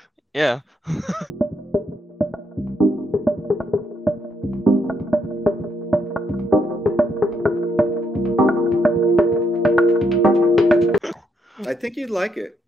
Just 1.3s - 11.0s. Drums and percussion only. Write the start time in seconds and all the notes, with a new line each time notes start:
1.41 percussion blips, cabasa
1.51 cabasa
1.64 cabasa
1.74 closed hi-hat, percussion blips
1.87 cabasa
1.98 cabasa
2.11 cabasa
2.21 closed hi-hat, percussion blips
2.34 cabasa, percussion blips
2.44 cabasa
2.57 closed hi-hat, cabasa
2.67 closed hi-hat
2.80 cabasa
2.91 cabasa
3.14 closed hi-hat, percussion blips
3.27 percussion blips, cabasa
3.37 cabasa
3.50 percussion blips, cabasa
3.60 closed hi-hat, percussion blips
3.73 percussion blips, cabasa
3.84 cabasa
3.97 cabasa
4.07 closed hi-hat, percussion blips
4.20 cabasa
4.30 cabasa
4.43 closed hi-hat, cabasa
4.53 closed hi-hat
4.66 cabasa
4.77 cabasa
4.90 percussion blips
5.00 closed hi-hat
5.13 percussion blips, cabasa
5.23 cabasa
5.36 cabasa
5.46 closed hi-hat, percussion blips
5.59 cabasa
5.70 cabasa
5.83 cabasa
5.93 closed hi-hat, percussion blips
6.06 cabasa
6.16 cabasa, percussion blips
6.29 closed hi-hat, cabasa
6.39 closed hi-hat
6.52 cabasa
6.63 cabasa
6.86 closed hi-hat, percussion blips
6.99 percussion blips, cabasa
7.09 cabasa
7.22 percussion blips, cabasa
7.32 closed hi-hat
7.45 percussion blips, cabasa
7.56 cabasa
7.69 cabasa
7.79 closed hi-hat, percussion blips
7.92 cabasa
8.02 cabasa
8.15 closed hi-hat, cabasa
8.25 closed hi-hat
8.38 cabasa
8.49 cabasa, percussion blips
8.72 closed hi-hat
8.85 percussion blips, cabasa
8.95 cabasa
9.08 cabasa
9.18 closed hi-hat, percussion blips
9.32 cabasa
9.42 cabasa
9.55 cabasa
9.65 closed hi-hat, percussion blips
9.78 cabasa, percussion blips
9.88 cabasa
10.01 closed hi-hat, cabasa
10.12 closed hi-hat
10.25 cabasa
10.35 cabasa
10.58 closed hi-hat, percussion blips
10.71 percussion blips, cabasa
10.81 cabasa
10.94 percussion blips, cabasa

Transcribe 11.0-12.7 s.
I think you'd like it.